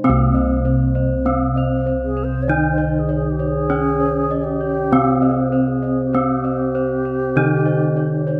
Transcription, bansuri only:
0, 0, Header, 1, 2, 480
1, 0, Start_track
1, 0, Tempo, 1218274
1, 17, Time_signature, 4, 2, 24, 8
1, 3308, End_track
2, 0, Start_track
2, 0, Title_t, "Bansuri"
2, 0, Program_c, 0, 73
2, 802, Note_on_c, 0, 68, 86
2, 883, Note_on_c, 0, 72, 98
2, 889, Note_off_c, 0, 68, 0
2, 956, Note_on_c, 0, 73, 90
2, 962, Note_off_c, 0, 72, 0
2, 1012, Note_on_c, 0, 75, 82
2, 1018, Note_off_c, 0, 73, 0
2, 1068, Note_off_c, 0, 75, 0
2, 1071, Note_on_c, 0, 72, 87
2, 1118, Note_off_c, 0, 72, 0
2, 1121, Note_on_c, 0, 72, 72
2, 1178, Note_on_c, 0, 68, 74
2, 1184, Note_off_c, 0, 72, 0
2, 1237, Note_off_c, 0, 68, 0
2, 1239, Note_on_c, 0, 68, 81
2, 1302, Note_on_c, 0, 67, 78
2, 1308, Note_off_c, 0, 68, 0
2, 1371, Note_on_c, 0, 68, 103
2, 1377, Note_off_c, 0, 67, 0
2, 1731, Note_off_c, 0, 68, 0
2, 1734, Note_on_c, 0, 68, 94
2, 1750, Note_on_c, 0, 67, 102
2, 1754, Note_off_c, 0, 68, 0
2, 2086, Note_on_c, 0, 68, 72
2, 2092, Note_off_c, 0, 67, 0
2, 2129, Note_on_c, 0, 72, 66
2, 2135, Note_off_c, 0, 68, 0
2, 2165, Note_on_c, 0, 68, 60
2, 2171, Note_off_c, 0, 72, 0
2, 2205, Note_on_c, 0, 72, 56
2, 2211, Note_off_c, 0, 68, 0
2, 2241, Note_on_c, 0, 68, 69
2, 2247, Note_off_c, 0, 72, 0
2, 2372, Note_off_c, 0, 68, 0
2, 2372, Note_on_c, 0, 68, 83
2, 2391, Note_on_c, 0, 67, 90
2, 2395, Note_off_c, 0, 68, 0
2, 3308, Note_off_c, 0, 67, 0
2, 3308, End_track
0, 0, End_of_file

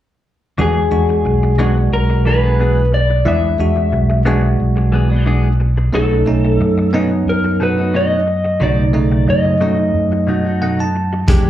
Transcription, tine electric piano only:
0, 0, Header, 1, 2, 480
1, 0, Start_track
1, 0, Tempo, 668896
1, 422, Time_signature, 4, 2, 24, 8
1, 8246, End_track
2, 0, Start_track
2, 0, Title_t, "Tine electric piano"
2, 0, Program_c, 0, 4
2, 416, Note_on_c, 0, 56, 60
2, 421, Note_on_c, 0, 62, 56
2, 424, Note_on_c, 0, 66, 67
2, 643, Note_off_c, 0, 56, 0
2, 645, Note_off_c, 0, 62, 0
2, 647, Note_off_c, 0, 66, 0
2, 654, Note_on_c, 0, 62, 58
2, 655, Note_on_c, 0, 56, 62
2, 659, Note_on_c, 0, 66, 69
2, 1106, Note_off_c, 0, 56, 0
2, 1106, Note_off_c, 0, 62, 0
2, 1108, Note_off_c, 0, 66, 0
2, 1140, Note_on_c, 0, 56, 76
2, 1142, Note_on_c, 0, 62, 69
2, 1149, Note_on_c, 0, 66, 84
2, 2036, Note_off_c, 0, 56, 0
2, 2037, Note_off_c, 0, 62, 0
2, 2041, Note_off_c, 0, 66, 0
2, 2335, Note_on_c, 0, 56, 62
2, 2336, Note_on_c, 0, 62, 56
2, 2340, Note_on_c, 0, 64, 69
2, 2562, Note_off_c, 0, 56, 0
2, 2563, Note_off_c, 0, 62, 0
2, 2564, Note_off_c, 0, 64, 0
2, 2579, Note_on_c, 0, 56, 65
2, 2583, Note_on_c, 0, 62, 60
2, 2586, Note_on_c, 0, 66, 72
2, 3028, Note_off_c, 0, 56, 0
2, 3030, Note_off_c, 0, 62, 0
2, 3031, Note_off_c, 0, 66, 0
2, 3058, Note_on_c, 0, 56, 78
2, 3062, Note_on_c, 0, 62, 72
2, 3064, Note_on_c, 0, 66, 83
2, 3955, Note_off_c, 0, 56, 0
2, 3957, Note_off_c, 0, 62, 0
2, 3958, Note_off_c, 0, 66, 0
2, 4252, Note_on_c, 0, 57, 61
2, 4256, Note_on_c, 0, 61, 60
2, 4261, Note_on_c, 0, 63, 70
2, 4480, Note_off_c, 0, 57, 0
2, 4482, Note_off_c, 0, 61, 0
2, 4484, Note_off_c, 0, 63, 0
2, 4495, Note_on_c, 0, 57, 67
2, 4501, Note_on_c, 0, 61, 61
2, 4503, Note_on_c, 0, 63, 73
2, 4945, Note_off_c, 0, 57, 0
2, 4949, Note_off_c, 0, 61, 0
2, 4950, Note_off_c, 0, 63, 0
2, 4972, Note_on_c, 0, 59, 75
2, 4978, Note_on_c, 0, 61, 75
2, 4983, Note_on_c, 0, 63, 83
2, 5872, Note_off_c, 0, 59, 0
2, 5875, Note_off_c, 0, 61, 0
2, 5878, Note_off_c, 0, 63, 0
2, 6173, Note_on_c, 0, 57, 60
2, 6178, Note_on_c, 0, 49, 57
2, 6182, Note_on_c, 0, 63, 72
2, 6401, Note_off_c, 0, 57, 0
2, 6403, Note_off_c, 0, 49, 0
2, 6405, Note_off_c, 0, 63, 0
2, 6410, Note_on_c, 0, 57, 65
2, 6414, Note_on_c, 0, 49, 61
2, 6416, Note_on_c, 0, 63, 71
2, 6863, Note_off_c, 0, 57, 0
2, 6865, Note_off_c, 0, 49, 0
2, 6866, Note_off_c, 0, 63, 0
2, 6895, Note_on_c, 0, 57, 66
2, 6902, Note_on_c, 0, 61, 58
2, 6904, Note_on_c, 0, 63, 72
2, 7619, Note_on_c, 0, 78, 62
2, 7738, Note_off_c, 0, 78, 0
2, 7752, Note_on_c, 0, 81, 59
2, 7794, Note_off_c, 0, 57, 0
2, 7798, Note_off_c, 0, 61, 0
2, 7799, Note_off_c, 0, 63, 0
2, 8079, Note_off_c, 0, 81, 0
2, 8093, Note_on_c, 0, 56, 76
2, 8099, Note_on_c, 0, 62, 68
2, 8105, Note_on_c, 0, 67, 83
2, 8246, Note_off_c, 0, 56, 0
2, 8246, Note_off_c, 0, 62, 0
2, 8246, Note_off_c, 0, 67, 0
2, 8246, End_track
0, 0, End_of_file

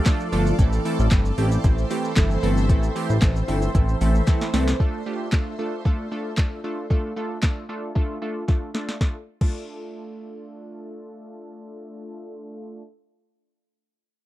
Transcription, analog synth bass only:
0, 0, Header, 1, 2, 480
1, 0, Start_track
1, 0, Key_signature, -1, "minor"
1, 0, Tempo, 526316
1, 536, Time_signature, 4, 2, 24, 8
1, 13003, End_track
2, 0, Start_track
2, 0, Title_t, "Analog synth bass"
2, 0, Program_c, 0, 38
2, 297, Note_on_c, 0, 31, 95
2, 480, Note_off_c, 0, 31, 0
2, 537, Note_on_c, 0, 33, 114
2, 720, Note_off_c, 0, 33, 0
2, 905, Note_on_c, 0, 33, 107
2, 991, Note_off_c, 0, 33, 0
2, 1018, Note_on_c, 0, 31, 101
2, 1201, Note_off_c, 0, 31, 0
2, 1257, Note_on_c, 0, 33, 93
2, 1440, Note_off_c, 0, 33, 0
2, 1500, Note_on_c, 0, 33, 92
2, 1682, Note_off_c, 0, 33, 0
2, 1979, Note_on_c, 0, 31, 87
2, 2161, Note_off_c, 0, 31, 0
2, 2216, Note_on_c, 0, 31, 99
2, 2458, Note_on_c, 0, 33, 116
2, 2472, Note_off_c, 0, 31, 0
2, 2641, Note_off_c, 0, 33, 0
2, 2824, Note_on_c, 0, 33, 100
2, 2910, Note_off_c, 0, 33, 0
2, 2938, Note_on_c, 0, 33, 106
2, 3121, Note_off_c, 0, 33, 0
2, 3176, Note_on_c, 0, 31, 95
2, 3359, Note_off_c, 0, 31, 0
2, 3419, Note_on_c, 0, 33, 102
2, 3601, Note_off_c, 0, 33, 0
2, 3656, Note_on_c, 0, 33, 96
2, 3839, Note_off_c, 0, 33, 0
2, 4137, Note_on_c, 0, 36, 102
2, 4320, Note_off_c, 0, 36, 0
2, 13003, End_track
0, 0, End_of_file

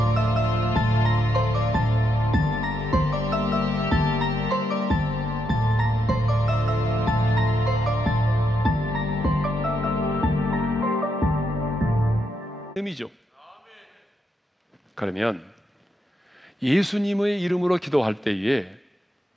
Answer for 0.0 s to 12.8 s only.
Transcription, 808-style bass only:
0, 0, Header, 1, 2, 480
1, 0, Start_track
1, 0, Key_signature, -1, "minor"
1, 0, Tempo, 394737
1, 921, Time_signature, 4, 2, 24, 8
1, 15516, End_track
2, 0, Start_track
2, 0, Title_t, "808-style bass"
2, 0, Program_c, 0, 38
2, 0, Note_on_c, 0, 26, 104
2, 872, Note_off_c, 0, 26, 0
2, 920, Note_on_c, 0, 26, 112
2, 2072, Note_off_c, 0, 26, 0
2, 2120, Note_on_c, 0, 26, 104
2, 2811, Note_off_c, 0, 26, 0
2, 2840, Note_on_c, 0, 31, 112
2, 3531, Note_off_c, 0, 31, 0
2, 3560, Note_on_c, 0, 31, 110
2, 4712, Note_off_c, 0, 31, 0
2, 4760, Note_on_c, 0, 31, 110
2, 5451, Note_off_c, 0, 31, 0
2, 5960, Note_on_c, 0, 31, 107
2, 6651, Note_off_c, 0, 31, 0
2, 6679, Note_on_c, 0, 26, 107
2, 7371, Note_off_c, 0, 26, 0
2, 7400, Note_on_c, 0, 26, 106
2, 8552, Note_off_c, 0, 26, 0
2, 8600, Note_on_c, 0, 26, 110
2, 9752, Note_off_c, 0, 26, 0
2, 9800, Note_on_c, 0, 26, 110
2, 10491, Note_off_c, 0, 26, 0
2, 10520, Note_on_c, 0, 31, 107
2, 11211, Note_off_c, 0, 31, 0
2, 11239, Note_on_c, 0, 31, 110
2, 12392, Note_off_c, 0, 31, 0
2, 12440, Note_on_c, 0, 31, 111
2, 13131, Note_off_c, 0, 31, 0
2, 13640, Note_on_c, 0, 31, 103
2, 14331, Note_off_c, 0, 31, 0
2, 14359, Note_on_c, 0, 26, 106
2, 14806, Note_off_c, 0, 26, 0
2, 15516, End_track
0, 0, End_of_file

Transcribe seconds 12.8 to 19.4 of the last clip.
의미죠. 그러면 예수님의 이름으로 기도할 때에